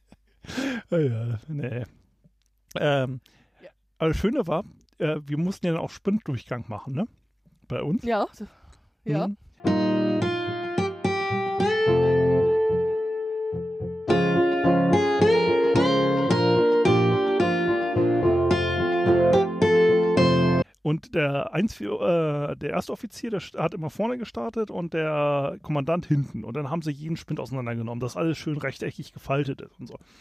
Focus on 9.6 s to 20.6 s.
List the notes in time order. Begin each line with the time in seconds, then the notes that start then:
9.64 A#2 G3 A#3 D#4 F4
10.19 A#2 G3 F4
10.46 A#2 G3
10.78 G4
11.04 G4
11.30 A#2 G3
11.57 A#2 G3 A4
11.86 F2 C3 F3 A3 C4 F4
12.40 F2 C3 F3
12.69 F2 C3 F3
13.52 F2 C3 F3
13.80 F2 C3 F3
14.07 C#3 F3 G#3 C#4 F4
14.35 G#3 C#4 F4
14.64 C#3 F3 G#3 C#4 F4
14.91 G#3 C#4 F4 G#4
15.19 F3 G#3 C#4 F4 A#4
15.47 G#3 C#4 F4
15.74 C#3 F3 G#3 C#4 F4 C5
16.29 A#2 F3 A#3 D4 F4 A#4
16.57 A#3 D4 F4
16.85 A#2 F3 A#3 D4 F4 G4
17.11 A#3 D4 F4
17.40 F3 A#3 D4 F4
17.68 A#3 D4 F4
17.95 A#2 F3 A#3 D4 F4
18.23 F2 C3 F3 A3 C4 F4
18.51 F4
18.78 F3 A3 C4 F4
19.05 F2 C3 F3 A3 C4 F4
19.33 F3 A3 C4 F4 G4
19.61 F3 A3 C4 F4 A4
19.89 F3 A3 C4 F4
20.16 F2 C3 F3 A3 C4 F4 C5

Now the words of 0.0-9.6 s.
ja, nee. Ähm, ja. Aber das Schöne war, äh, wir mussten ja dann auch Sprintdurchgang machen, ne? Bei uns. Ja. Ja. Mhm.